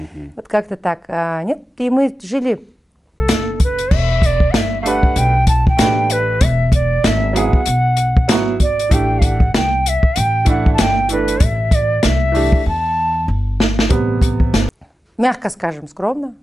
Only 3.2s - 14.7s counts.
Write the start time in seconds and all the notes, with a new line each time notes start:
Already playing: A4
3.28 F#1, snare, closed hi-hat
3.60 B4, kick, closed hi-hat
3.79 closed hi-hat
3.91 E1 E5, kick, crash
4.22 D5, kick, closed hi-hat
4.40 kick
4.51 G1 F#5, snare, closed hi-hat
4.57 E5
4.81 A3 D4 F5
4.86 G4 B4 F#5, closed hi-hat
5.03 muted upright bass stroke, kick
5.16 B1 G5, closed hi-hat
5.47 A5, kick, closed hi-hat
5.67 G5, kick
5.77 A1 A3 D4 F#4 B4, snare, closed hi-hat
5.86 G4
6.10 B4, closed hi-hat
6.41 E1 E5, kick, closed hi-hat
6.72 D5, kick, closed hi-hat
7.04 G#1 E5, snare, closed hi-hat
7.33 F#3 B3 E4 F#5, closed hi-hat
7.37 G#4
7.53 kick
7.66 B1, closed hi-hat
7.97 closed hi-hat
8.17 kick
8.28 G#1 F#3 B3 E4 F#4, snare, closed hi-hat
8.60 D5, kick, closed hi-hat
8.79 closed hi-hat
8.89 A1 E3 A3 D4 G5, kick, closed hi-hat
8.93 G4
9.19 F5, kick, closed hi-hat
9.24 F#5
9.40 kick
9.54 C2 G5, snare, closed hi-hat
9.86 E5, closed hi-hat
10.03 muted upright bass stroke, kick
10.16 A1 G5, closed hi-hat
10.45 E3 A3 D4 E4, kick, closed hi-hat
10.49 F#5
10.66 kick
10.74 A5
10.78 G1 G5, snare, closed hi-hat
11.09 E3 A3 D4 B4, closed hi-hat
11.13 A4
11.28 closed hi-hat
11.40 A1 E5, kick, closed hi-hat
11.71 D5, kick, closed hi-hat
12.03 C2 E5, snare, closed hi-hat
12.32 E3 A3 D4, open hi-hat
12.36 G4
12.52 kick
12.66 E2 A5
13.28 G1
13.60 snare
13.79 snare
13.89 A1 C3 G3 B3, kick, closed hi-hat
14.21 kick, closed hi-hat
14.40 kick
14.53 G1, snare, closed hi-hat